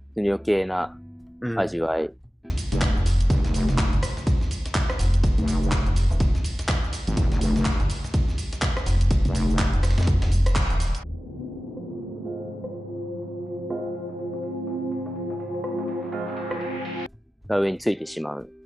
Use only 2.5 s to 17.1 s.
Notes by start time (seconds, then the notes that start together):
Already playing: G#3 C4 F4 G#4
2.57 open hi-hat, ride, shaker
2.72 F1, snare, closed hi-hat, shaker
2.81 kick, snare, clap, closed hi-hat, ride, shaker
2.96 F1, shaker
3.06 snare, open hi-hat, ride, shaker
3.20 closed hi-hat, shaker
3.30 F1 C5, kick, closed hi-hat, ride, shaker
3.45 snare, closed hi-hat, shaker
3.54 open hi-hat, ride, shaker
3.69 F1, snare, shaker
3.78 kick, snare, clap, closed hi-hat, ride, shaker
3.93 G1, closed hi-hat, ride, shaker
4.03 cross-stick, open hi-hat, ride, shaker
4.17 snare, shaker
4.27 kick, closed hi-hat, ride, shaker
4.41 snare, shaker
4.51 open hi-hat, ride, shaker
4.66 snare, closed hi-hat, shaker
4.75 kick, snare, clap, closed hi-hat, ride, shaker
4.90 cross-stick, snare, shaker
4.99 F1, snare, open hi-hat, ride, shaker
5.14 closed hi-hat, shaker
5.24 kick, closed hi-hat, ride, shaker
5.38 F1, closed hi-hat, ride, shaker
5.48 open hi-hat, ride, shaker
5.63 shaker
5.71 kick, snare, clap, closed hi-hat, ride, shaker
5.86 F1, closed hi-hat, shaker
5.96 open hi-hat, ride, shaker
6.11 D#1, shaker
6.20 kick, closed hi-hat, ride, shaker
6.35 snare, shaker
6.44 open hi-hat, ride, shaker
6.59 snare, closed hi-hat, shaker
6.68 kick, snare, clap, closed hi-hat, ride, shaker
6.84 shaker
6.93 snare, open hi-hat, ride, shaker
7.07 G#1, closed hi-hat, shaker
7.17 F1 G4, kick, closed hi-hat, ride, shaker
7.32 snare, closed hi-hat, shaker
7.41 open hi-hat, ride, shaker
7.56 F1, snare, shaker
7.65 kick, snare, clap, closed hi-hat, ride, shaker
7.80 G1, closed hi-hat, ride, shaker
7.90 open hi-hat, ride, shaker
8.04 snare, shaker
8.14 kick, closed hi-hat, ride, shaker
8.29 snare, shaker
8.38 open hi-hat, ride, shaker
8.53 snare, closed hi-hat, shaker
8.62 kick, snare, clap, closed hi-hat, ride, shaker
8.77 cross-stick, snare, shaker
8.86 F1, snare, open hi-hat, ride, shaker
9.01 closed hi-hat, shaker
9.11 kick, closed hi-hat, ride, shaker
9.25 F1, closed hi-hat, ride, shaker
9.35 open hi-hat, ride, shaker
9.50 shaker
9.59 kick, snare, clap, closed hi-hat, ride, shaker
9.74 F1, closed hi-hat, shaker
9.83 cross-stick, snare, open hi-hat, ride, shaker
9.91 snare, ride
9.98 F2, snare, ride, shaker
10.03 snare, ride
10.07 F1, kick, closed hi-hat, ride, shaker
10.22 F1, snare, closed hi-hat, ride, shaker
10.32 open hi-hat, ride, shaker
10.46 cross-stick, closed hi-hat, ride, shaker
10.55 kick, snare, clap, closed hi-hat, ride, shaker
10.70 D#1, closed hi-hat, ride, shaker
10.80 open hi-hat, ride, shaker
10.95 closed hi-hat, shaker
11.04 G#3 C4 F4 C5, ride, downlifter
11.19 snare
11.28 ride
11.33 C5
11.43 snare
11.53 ride
11.67 ride
11.77 cross-stick, ride
11.91 snare
12.01 ride
12.16 snare
12.25 G#3 C4 F4, ride
12.40 snare
12.49 ride
12.64 cross-stick, snare
12.73 G#5, ride
12.98 ride
13.12 ride
13.22 ride
13.46 ride
13.70 G#3 C4 F4, cross-stick, ride
13.94 ride
14.09 snare
14.19 ride
14.33 snare
14.43 ride
14.67 snare, ride
14.91 ride, riser
15.06 snare
15.16 ride
15.30 snare
15.40 ride
15.54 ride
15.64 cross-stick, ride
15.79 snare
15.88 ride
16.03 snare
16.12 G#3 C4 F4, ride
16.27 snare
16.37 ride
16.51 cross-stick, snare
16.61 ride
16.85 ride
17.00 ride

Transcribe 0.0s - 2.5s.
余計なうん味わい